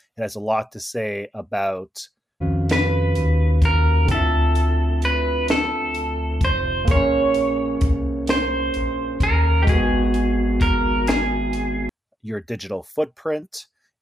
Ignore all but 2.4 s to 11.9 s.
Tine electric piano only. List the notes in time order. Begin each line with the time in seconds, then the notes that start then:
Already playing: D#3 C#4 F#4 C5 F5
4.05 D3 C4
4.12 E4 E5
4.18 F4
6.85 A#3 G#4
6.91 C#4 A#4
9.64 G#3 F#4
9.70 B3 G#4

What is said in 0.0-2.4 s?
It has a lot to say about